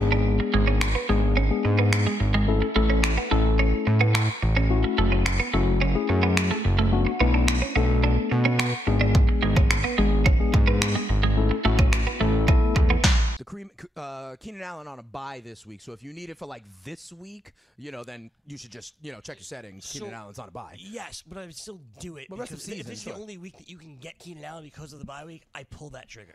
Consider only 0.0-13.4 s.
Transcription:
Already playing: tine electric piano G#3 B3
0.00 analog synth bass G#1, tine electric piano D4 G#4
0.12 clean electric guitar D4
0.40 muted clean electric guitar stroke
0.54 analog synth bass G#1, clean electric guitar G#3
0.68 clean electric guitar C#4
0.81 finger snap, muted clean electric guitar stroke
0.95 clean electric guitar B3
1.09 analog synth bass G#1, tine electric piano G#3 B3 D4 G#4, clean electric guitar G#3
1.37 clean electric guitar C#4
1.50 tine electric piano G#3 B3 D4 G#4
1.65 analog synth bass G#2, muted clean electric guitar stroke
1.79 clean electric guitar B3
1.93 finger snap
2.07 clean electric guitar G#3
2.20 analog synth bass G#1, muted clean electric guitar stroke
2.34 clean electric guitar G#3
2.48 tine electric piano A3 C#4 E4 A4
2.62 muted clean electric guitar stroke
2.75 analog synth bass A1, tine electric piano A3 C#4 E4 A4, clean electric guitar A3
2.90 clean electric guitar C#4
3.03 finger snap, muted clean electric guitar stroke
3.18 clean electric guitar B3
3.31 analog synth bass A1, tine electric piano A3 C#4 E4 A4, clean electric guitar A3
3.59 clean electric guitar C#4
3.87 analog synth bass A2, muted clean electric guitar stroke
4.01 clean electric guitar B3
4.15 clean electric guitar A3, finger snap
4.42 analog synth bass A1, muted clean electric guitar stroke
4.57 clean electric guitar C#4
4.70 tine electric piano A3 C#4 E4 F#4
4.84 muted clean electric guitar stroke
4.98 analog synth bass F#1, clean electric guitar A3
5.12 clean electric guitar C#4
5.26 finger snap, muted clean electric guitar stroke
5.40 clean electric guitar B3
5.53 analog synth bass F#1, tine electric piano A3 C#4 E4 F#4, clean electric guitar A3
5.82 clean electric guitar C#4
5.95 tine electric piano A3 C#4 E4 G#4
6.09 analog synth bass F#2, muted clean electric guitar stroke
6.23 clean electric guitar B3
6.37 finger snap
6.51 clean electric guitar A3
6.65 analog synth bass F#1, muted clean electric guitar stroke
6.79 clean electric guitar A3
6.92 tine electric piano A3 B3 D4 F#4
7.07 muted clean electric guitar stroke
7.20 analog synth bass B1, tine electric piano A3 B3 D4 E4, clean electric guitar B3
7.34 clean electric guitar D4
7.48 finger snap, muted clean electric guitar stroke
7.62 clean electric guitar C#4
7.76 analog synth bass B1, tine electric piano A3 B3 D4 A4, clean electric guitar B3
8.04 clean electric guitar D4
8.32 analog synth bass B2, muted clean electric guitar stroke
8.45 clean electric guitar C#4
8.59 clean electric guitar B3, finger snap
8.87 analog synth bass G#1, tine electric piano G#3 B3 D4 G#4, muted clean electric guitar stroke
9.01 clean electric guitar D4
9.15 kick
9.29 muted clean electric guitar stroke
9.43 analog synth bass G#1, clean electric guitar G#3
9.56 clean electric guitar C#4, kick
9.71 finger snap, muted clean electric guitar stroke
9.84 clean electric guitar B3
9.98 analog synth bass G#1, tine electric piano G#3 B3 D4 G#4, clean electric guitar G#3
10.26 clean electric guitar C#4, kick
10.39 tine electric piano G#3 B3 D4 G#4
10.54 analog synth bass G#2, muted clean electric guitar stroke, kick
10.68 clean electric guitar B3
10.82 finger snap
10.95 clean electric guitar G#3
11.09 analog synth bass G#1, muted clean electric guitar stroke
11.23 clean electric guitar G#3
11.37 tine electric piano A3 C#4 E4 A4
11.51 muted clean electric guitar stroke
11.65 analog synth bass A1, tine electric piano A3 C#4 E4 F#4, clean electric guitar A3
11.79 clean electric guitar C#4, kick
11.93 finger snap, muted clean electric guitar stroke
12.07 clean electric guitar B3
12.20 analog synth bass A1, tine electric piano A3 C#4 E4 A4, clean electric guitar A3
12.48 tine electric piano A3 B3 E4 A4, clean electric guitar C#4, kick
12.76 analog synth bass E2, muted clean electric guitar stroke, kick
12.90 clean electric guitar B3
13.04 kick, snare

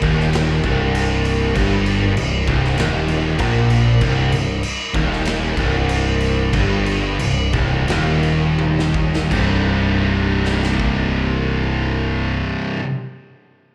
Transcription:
0.02 picked electric bass D#1, distorted electric guitar D#2, kick, crash
0.20 snare
0.33 snare, crash
0.64 picked electric bass C1, distorted electric guitar C2, kick, crash
0.95 crash
1.25 crash
1.56 picked electric bass G1, distorted electric guitar G2, kick, crash
1.86 crash
2.16 picked electric bass C1, distorted electric guitar C2, crash
2.47 picked electric bass C1, distorted electric guitar C2, kick, crash
2.64 snare
2.78 picked electric bass D#1, distorted electric guitar D#2, snare, crash
3.08 crash
3.39 picked electric bass A#1, distorted electric guitar A#2, kick, crash
3.70 crash
4.01 picked electric bass C1, distorted electric guitar C2, kick, crash
4.32 picked electric bass C1, distorted electric guitar C2, crash
4.63 crash
4.94 picked electric bass D#1, distorted electric guitar D#2, kick, crash
5.13 snare
5.25 snare, crash
5.57 picked electric bass C1, distorted electric guitar C2, kick, crash
5.89 crash
6.21 crash
6.53 picked electric bass G1, distorted electric guitar G2, kick, crash
6.86 crash
7.19 picked electric bass C1, distorted electric guitar C2, crash
7.53 picked electric bass C1, distorted electric guitar C2, kick, crash
7.88 picked electric bass D#1, distorted electric guitar D#2, snare, crash
8.23 crash
8.59 high tom
8.79 snare
8.94 kick
9.15 snare
9.29 picked electric bass C1, distorted electric guitar C2 G2 C3 G3 D#4, kick, crash
10.45 snare
10.63 snare
10.80 kick

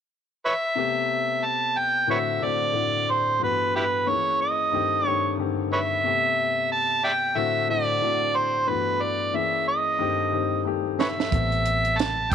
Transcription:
0.45 harmonica B4 C#5 E5
0.75 grand piano C3 A3 B3 G4
1.45 harmonica A5
1.78 harmonica G5
2.07 grand piano A2 D3 A3 C4 F#4, harmonica B4 C#5 E5
2.40 grand piano A2 D3 A3 C4 F#4, harmonica D5
2.73 grand piano A2 D3 A3 C4 F#4
3.10 harmonica C5
3.40 grand piano G2 E3 A3 B3 F#4, harmonica B4
3.76 harmonica E4 G4 B4
4.06 grand piano D#3 A#3 C#4 G#4, harmonica C#5
4.12 grand piano E3
4.41 harmonica D#5
4.72 grand piano G2 D#3 A3 C4 G4
5.04 grand piano G2 D#3 A3 C4 G4, harmonica C#5
5.37 grand piano G2 D3 A3 C4 G4
5.44 grand piano D#3
5.73 harmonica B4 C#5 E5
6.03 grand piano C3 A3 B3 G4
6.71 harmonica A5
7.04 harmonica D5 E5 G5
7.35 grand piano A2 D3 A3 C4 F#4, harmonica E5
7.69 grand piano A2 D3 A3 C4 F#4, harmonica D5
8.01 grand piano A2 D3 A3 C4 F#4
8.36 harmonica C5
8.67 grand piano G2 E3 A3 B3 F#4, harmonica B4
9.02 harmonica D5
9.33 grand piano E3 A#3 C#4 G#4, harmonica E5
9.68 harmonica D#5
9.99 grand piano G2 D#3 A3 C4 G4
10.31 grand piano G2 D#3 A3 C4 G4
10.65 grand piano G2 D#3 A3 C4 G4
11.00 harmonica B4 C#5 E5, snare
11.20 snare
11.31 fingered electric bass A1, grand piano G3 B3 C4 A4, kick, closed hi-hat
11.52 closed hi-hat
11.66 closed hi-hat
11.85 closed hi-hat
11.98 harmonica A5, snare, closed hi-hat

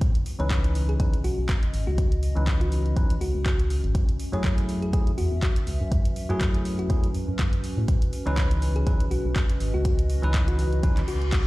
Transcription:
Already playing: ambient pad F#4 B4
0.01 ambient pad C#4, kick, closed hi-hat
0.15 closed hi-hat
0.26 open hi-hat
0.39 fm bass C#2, tine electric piano E3 C#4 D#4 B4, synth pluck C#5, closed hi-hat
0.51 kick, clap, closed hi-hat
0.64 closed hi-hat
0.69 ambient pad D#5
0.75 open hi-hat
0.89 synth pluck G#4, closed hi-hat
0.99 tine electric piano E3 C#4 D#4 B4, synth pluck G#4, kick, closed hi-hat
1.14 closed hi-hat
1.24 fm bass B1, synth pluck F#4, open hi-hat
1.38 fm bass B1
1.49 kick, clap, closed hi-hat
1.63 closed hi-hat
1.74 fm bass G#1, open hi-hat
1.87 fm bass C#2, synth pluck F#4
1.98 kick, closed hi-hat
2.12 closed hi-hat
2.23 open hi-hat
2.36 fm bass C#2, tine electric piano E3 C#4 D#4 B4, closed hi-hat
2.47 kick, clap, closed hi-hat
2.61 synth pluck F#4, closed hi-hat
2.72 open hi-hat
2.86 closed hi-hat
2.96 fm bass B1, tine electric piano E3 C#4 D#4 B4, kick, closed hi-hat
3.10 closed hi-hat
3.21 fm bass C#2, synth pluck F#4, open hi-hat
3.35 fm bass C#2
3.46 synth pluck F#4, kick, clap, closed hi-hat
3.60 closed hi-hat
3.70 open hi-hat
3.84 fm bass G#1, closed hi-hat
3.95 kick, closed hi-hat
4.09 closed hi-hat
4.20 open hi-hat
4.32 fm bass F#2, tine electric piano F#3 A3 E4 G#4, synth pluck C#5, closed hi-hat
4.44 ambient pad F#4, kick, clap, closed hi-hat
4.58 closed hi-hat
4.63 ambient pad B4 E5
4.69 open hi-hat
4.82 synth pluck G#4, closed hi-hat
4.93 tine electric piano F#3 A3 E4 G#4, synth pluck G#4, kick, closed hi-hat
5.07 closed hi-hat
5.18 fm bass E2, synth pluck F#4, open hi-hat
5.32 fm bass E2
5.42 synth pluck F#4, kick, clap, closed hi-hat
5.56 closed hi-hat
5.67 fm bass C#2, open hi-hat
5.81 fm bass F#2
5.92 kick, closed hi-hat
6.05 closed hi-hat
6.16 open hi-hat
6.29 fm bass F#2, tine electric piano F#3 A3 E4 G#4, synth pluck F#4, closed hi-hat
6.41 kick, clap, closed hi-hat
6.54 closed hi-hat
6.65 open hi-hat
6.79 synth pluck F#4, closed hi-hat
6.89 fm bass E2, tine electric piano F#3 A3 E4 G#4, kick, closed hi-hat
7.04 closed hi-hat
7.14 fm bass F#2, open hi-hat
7.28 fm bass F#2
7.39 kick, clap, closed hi-hat
7.53 closed hi-hat
7.64 open hi-hat
7.77 fm bass A2
7.88 kick, closed hi-hat
8.02 closed hi-hat
8.13 open hi-hat
8.26 fm bass C#2, tine electric piano E3 C#4 D#4 B4, synth pluck C#5, closed hi-hat
8.37 kick, clap, closed hi-hat
8.51 closed hi-hat
8.62 open hi-hat
8.76 synth pluck G#4, closed hi-hat
8.86 tine electric piano E3 C#4 D#4 B4, synth pluck G#4, kick, closed hi-hat
9.00 closed hi-hat
9.05 ambient pad D#5
9.11 fm bass B1, synth pluck F#4, open hi-hat
9.25 fm bass B1
9.36 kick, clap, closed hi-hat
9.50 closed hi-hat
9.60 fm bass G#1, open hi-hat
9.74 fm bass C#2, synth pluck F#4
9.85 kick, closed hi-hat
9.99 closed hi-hat
10.10 open hi-hat
10.22 fm bass C#2, tine electric piano E3 C#4 D#4 B4, closed hi-hat
10.34 kick, clap, closed hi-hat
10.48 synth pluck F#4, closed hi-hat
10.59 open hi-hat
10.73 closed hi-hat
10.83 fm bass B1, tine electric piano E3 C#4 D#4 B4, kick, closed hi-hat, reverse cymbal
10.97 clap, closed hi-hat
11.08 fm bass C#2, synth pluck F#4, open hi-hat
11.22 closed hi-hat
11.32 synth pluck F#4, kick, clap, closed hi-hat

